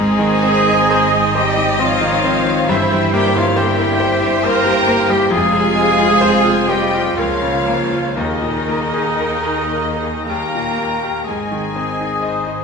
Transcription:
Already playing: G#1 G#2 G#3 C4 D#4 G#4 C5 D#5 G#5
0.19 D#3
0.43 C4
0.67 D#4
0.90 C4 D#4 C5 D#5
1.12 D#4
1.35 G3 G4 C5 D#5 G5
1.57 D#4
1.78 F3 C4 F4 C#5 F5
2.01 D#3
2.24 C4 D#4
2.46 D#3
2.68 G1 G2 E3 E4 C5 E5
2.92 G3
3.13 G3 A#3 G4 E5 G5
3.35 F3 E4 F4 C#5 F5
3.56 G3 A#3 E4 G4 A#4 C5 E5 G5
3.78 E4
3.99 G4 C5
4.21 E4
4.43 A#3 G4 A#4 G5 A#5
4.65 G3
4.87 A#3
5.09 G3 G4 E5 G5
5.30 F1 F2 G#3 C4 F4 G#4 F5 G#5
5.52 C3
5.74 G#3
5.98 F4
6.21 C5
6.44 F4
6.68 G3 G4 C5 D#5 G5
6.93 F4
7.16 C#2 F3 A#3 F4 A#4 C#5 F5
7.41 C#3
7.66 A#3 C5
7.92 F4
8.15 D#2 D#3 A#3 D#4 G#4 A#4 D#5
8.42 A#2
8.68 A#3
8.94 G#4
9.19 A#4
9.45 G#4
9.74 A#4
10.02 G#4
10.26 D#2 G3 A#3 D#4 G4 A#4 G5 A#5
10.55 A#2
10.78 A#3
11.04 G4
11.24 G#1 G#3 C4 D#4 G#4 D#5 G#5
11.29 G#2
11.50 D#3 C4 G#4
11.72 C4 D#4
11.97 C4 D#4 G#4
12.20 D#4 C5 D#5
12.43 C4 D#4 G#4

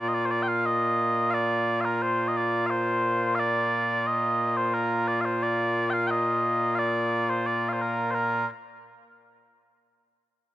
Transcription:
Already playing: A#2 A#3 F4
0.08 D#5
0.14 D5
0.26 C5
0.31 D5
0.43 G5
0.48 F5
0.66 D#5
1.30 D5 F5
1.81 F5
1.85 A#4
2.02 C5
2.28 D#5
2.37 D5
2.66 C5 F5
3.35 F5
3.39 D5
4.07 D#5
4.57 C5
4.74 A#4
5.08 D5
5.21 F5
5.25 C5
5.43 D5
5.90 F5 G5
6.07 D#5 G5
6.75 D5 F5
7.30 C5
7.46 D5
7.69 C5 F5
7.82 A#4
8.11 A#4 C5

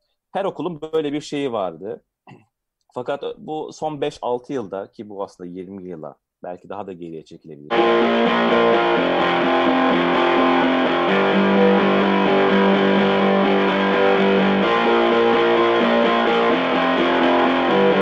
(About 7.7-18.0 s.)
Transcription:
7.77 A#2 F3 A#3
8.01 A#2 F3 A#3
8.25 A#2 F3 A#3
8.49 A#2 F3 A#3
8.73 A#2 F3 A#3
8.96 F2 C3 F3
9.18 F2 C3 F3
9.42 F2 C3 F3
9.66 F2 C3 F3
9.90 F2 C3 F3
10.14 F2 C3 F3
10.37 F2 C3 F3
10.61 F2 C3 F3
10.85 F2 C3 F3
11.08 G2 D3 G3
11.32 G2 D3 G3
11.56 G2 D3 G3
11.78 G2 D3 G3
12.02 G2 D3 G3
12.25 G2 D3 G3
12.49 G2 D3 G3
12.73 G2 D3 G3
12.96 G2 D3 G3
13.20 G2 D3 G3
13.44 G2 D3 G3
13.68 G2 D3 G3
13.92 G2 D3 G3
14.15 G2 D3 G3
14.37 G2 D3 G3
14.62 A#2 F3 A#3
14.85 A#2 F3 A#3
15.10 A#2 F3 A#3
15.33 A#2 F3 A#3
15.57 A#2 F3 A#3
15.80 A#2 F3 A#3
16.03 A#2 F3 A#3
16.26 A#2 F3 A#3
16.51 F2 C3 F3
16.73 F2 C3 F3
16.98 F2 C3 F3
17.21 F2 C3 F3
17.45 F2 C3 F3
17.70 G2 D3 G3
17.91 G2 D3 G3

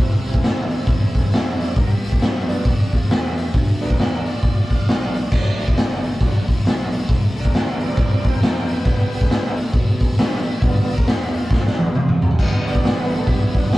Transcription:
Already playing: C2 E3 C4
0.26 G3 C4 E4, open hi-hat
0.34 kick
0.43 D2, snare, open hi-hat
0.70 open hi-hat
0.87 E2, kick, open hi-hat
1.15 kick, open hi-hat
1.32 F2, snare, open hi-hat
1.60 D5, open hi-hat
1.76 G2 A#4, kick, open hi-hat
1.86 F#4
1.90 G4
2.04 open hi-hat
2.12 kick
2.20 F#2, snare, open hi-hat
2.47 G3 B3 D4 F4, open hi-hat
2.65 F2 A#3, kick, open hi-hat
2.80 D4
2.93 F4, kick, open hi-hat
3.09 E2 G4, snare, open hi-hat
3.37 open hi-hat
3.54 D2, kick, open hi-hat
3.81 G3 B3 D4 A4, open hi-hat
3.85 D4 A#4
3.90 kick
3.98 E2 D4 A#4, snare, open hi-hat
4.14 D4 A#4
4.26 F4 D5, muted fingered electric bass stroke, open hi-hat
4.42 D2 F4 D5, kick, open hi-hat
4.60 F4 D5
4.70 D5, muted fingered electric bass stroke, kick, open hi-hat
4.75 F5
4.86 B1 D5 F5, snare, open hi-hat
5.04 D5 F5
5.15 open hi-hat
5.21 D5
5.31 A1 F#3 A3 D4, kick, crash
5.60 open hi-hat
5.68 kick
5.76 F#1, snare, open hi-hat
6.04 open hi-hat
6.20 A1 F#3 A3 D4, kick, open hi-hat
6.48 kick, open hi-hat
6.64 B1, snare, open hi-hat
6.92 open hi-hat
7.09 C2, kick, open hi-hat
7.36 D4 A4 A#4, open hi-hat
7.45 kick
7.53 D2 D4 A#4, snare, open hi-hat
7.70 D4 A#4
7.80 E3 G3 C4, open hi-hat
7.85 A#4 D5
7.97 E2 A#4 D5, kick, open hi-hat
8.13 A#4 D5
8.24 kick, open hi-hat
8.28 A#4 G5
8.41 F2 A#4 G5, snare, open hi-hat
8.58 A#4 G5
8.69 B4, open hi-hat
8.73 G5
8.85 G2 D3 G3 B3, kick, open hi-hat
9.13 open hi-hat
9.21 kick
9.29 A2, snare, open hi-hat
9.57 open hi-hat
9.73 B2, kick, open hi-hat
10.00 kick, open hi-hat
10.17 G2 G4, snare, open hi-hat
10.45 muted fingered electric bass stroke, open hi-hat
10.60 D2 D3 G3 E4, kick, open hi-hat
10.64 B3 F4
10.90 A#4, open hi-hat
10.98 kick
11.06 E2 G4, snare, open hi-hat
11.34 F4, open hi-hat
11.50 D2, kick, snare
11.66 F3 D4, snare
11.79 D3 G3 B3, high tom
11.87 high tom
11.95 F2, mid tom
12.09 mid tom
12.22 floor tom
12.31 floor tom
12.39 D2 D3 G3 B3, kick, crash
12.65 C#5, open hi-hat
12.71 D5
12.75 kick
12.83 A1, snare, open hi-hat
13.00 B4
13.11 A4, open hi-hat
13.27 B1 G4, kick, open hi-hat
13.43 E4
13.55 D4, kick, open hi-hat
13.71 C2 B3, snare, open hi-hat

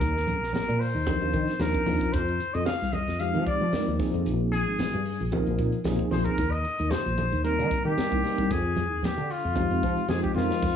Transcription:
Already playing: A#4
0.00 D#2, kick, closed hi-hat, muted conga
0.17 snare
0.27 closed hi-hat, muted conga, low conga
0.41 A#1, snare
0.53 A#4, snare, closed hi-hat, low conga
0.68 A#2, closed hi-hat
0.80 C5, open hi-hat
0.94 D#2
1.07 F3 C4 D4 D#4 A#4, kick, closed hi-hat, muted conga, high conga
1.21 D#2, closed hi-hat
1.33 D#3, kick, closed hi-hat
1.48 snare, closed hi-hat
1.59 D#2 F3 C4 D4 D#4 A#4, snare, closed hi-hat, high conga
1.75 kick
1.86 D#2 F3 C4 D4 D#4 F4, open hi-hat, muted conga, high conga
2.01 kick, closed hi-hat
2.12 F2 C5, kick, closed hi-hat, muted conga
2.28 closed hi-hat
2.40 closed hi-hat, muted conga
2.54 F2 D#5, closed hi-hat
2.66 F5, snare, closed hi-hat, high conga
2.81 C2, snare, closed hi-hat
2.93 D#5, closed hi-hat, high conga
3.08 F2, snare, closed hi-hat
3.19 F3 G#3 C4 D#4 G4 F5, closed hi-hat, muted conga
3.34 F3, closed hi-hat
3.46 D5, kick, closed hi-hat
3.61 F3
3.73 F3 G#3 C4 D#4 A#4, snare, closed hi-hat, high conga
3.88 D#2, closed hi-hat
3.99 F3 A#3 C4 D#4 G#4, kick, snare, open hi-hat, muted conga
4.14 F2, closed hi-hat
4.25 A#1, closed hi-hat, muted conga
4.52 G#4, closed hi-hat, muted conga
4.67 G#1
4.79 snare, closed hi-hat, low conga
4.93 G2, closed hi-hat
5.06 open hi-hat
5.20 A#1
5.32 F3 A#3 C4 D#4 A#4, kick, closed hi-hat, muted conga, high conga
5.46 A#1, closed hi-hat
5.58 A#2, kick, closed hi-hat
5.72 closed hi-hat
5.84 A#1 F3 A#3 C4 D#4 G#4, snare, closed hi-hat, high conga
5.99 kick
6.11 A#1 F3 A#3 C4 D#4 G#4 C5, snare, open hi-hat, muted conga, high conga
6.24 A#4, kick, closed hi-hat
6.38 D#2, kick, closed hi-hat, muted conga
6.51 D#5, closed hi-hat
6.65 closed hi-hat, muted conga
6.79 D#2, closed hi-hat
6.90 C5, snare, closed hi-hat, high conga
7.06 A#1, closed hi-hat
7.18 closed hi-hat, high conga
7.32 D#2, closed hi-hat
7.44 G3 A#3 C4 D#4 A#4, closed hi-hat, muted conga
7.59 D#3, closed hi-hat
7.71 kick, closed hi-hat
7.85 D#3 G4
7.97 G3 A#3 C4 D#4 A#4, snare, closed hi-hat, high conga
8.12 C2, kick, closed hi-hat
8.23 G3 A#3 C4 D#4 A#4, muted fretless electric bass stroke, snare, open hi-hat
8.38 C2, kick, closed hi-hat
8.50 F2 G#4, kick, closed hi-hat, muted conga
8.77 closed hi-hat, muted conga, low conga
8.91 D#2
9.03 G4, snare, closed hi-hat, low conga
9.17 D3, closed hi-hat
9.30 F4, open hi-hat
9.45 F2
9.56 F3 G#3 C4 D#4 G4, kick, closed hi-hat, muted conga, high conga
9.71 F2, closed hi-hat
9.83 F3, kick, closed hi-hat
9.97 closed hi-hat
10.09 F2 F3 G#3 C4 D#4 G4 G#4, snare, closed hi-hat, high conga
10.22 G4, kick
10.34 F2 F3 G#3 C4 D#4 F4 A#4, snare, muted conga, high conga
10.51 snare
10.62 F2, kick, crash

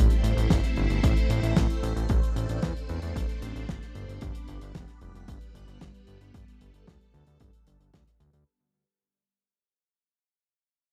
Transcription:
Already playing: A3 C4 E4 C5
0.10 closed hi-hat
0.24 A1, closed hi-hat
0.37 A1, closed hi-hat
0.50 G1, kick, snare, closed hi-hat
0.63 snare, closed hi-hat
0.76 G1, closed hi-hat
0.90 G1, closed hi-hat
1.03 A1, kick, closed hi-hat
1.17 closed hi-hat
1.30 A1, closed hi-hat
1.43 A1, closed hi-hat
1.56 A1, kick, snare, closed hi-hat
1.70 closed hi-hat
1.83 A1, closed hi-hat
1.96 A1, closed hi-hat
2.09 A1 D4, kick, closed hi-hat
2.23 closed hi-hat
2.36 A1, closed hi-hat
2.49 A1, closed hi-hat
2.62 E2, kick, snare, closed hi-hat
2.77 closed hi-hat
2.89 E2, closed hi-hat
3.02 E2, closed hi-hat
3.16 A1, kick, closed hi-hat
3.29 closed hi-hat
3.42 A1, closed hi-hat
3.56 A1, closed hi-hat
3.69 G1, kick, snare, closed hi-hat
3.82 snare, closed hi-hat
3.95 G1, closed hi-hat
4.09 G1, closed hi-hat
4.21 G1 G3 B3 B4, kick, closed hi-hat
4.35 closed hi-hat
4.48 G1, closed hi-hat
4.61 G1, closed hi-hat
4.75 F1, kick, snare, closed hi-hat
4.88 snare, closed hi-hat
5.01 F1, closed hi-hat
5.15 F1, closed hi-hat
5.28 G1, kick, closed hi-hat
5.41 closed hi-hat
5.55 G1, closed hi-hat
5.68 G1, closed hi-hat
5.81 G1, kick, snare, closed hi-hat
5.94 closed hi-hat
6.07 G1, closed hi-hat
6.21 G1, closed hi-hat
6.34 G1 A4, kick, closed hi-hat
6.48 closed hi-hat
6.61 G1, closed hi-hat
6.74 G1, closed hi-hat
6.87 D2, kick, snare, closed hi-hat
7.01 closed hi-hat
7.14 D2, closed hi-hat
7.27 D2, closed hi-hat
7.40 G1, kick, closed hi-hat
7.53 closed hi-hat
7.67 G1, closed hi-hat
7.80 G1, closed hi-hat
7.94 D2, kick, snare, closed hi-hat
8.07 snare, closed hi-hat
8.20 D2, closed hi-hat
8.33 D2, closed hi-hat

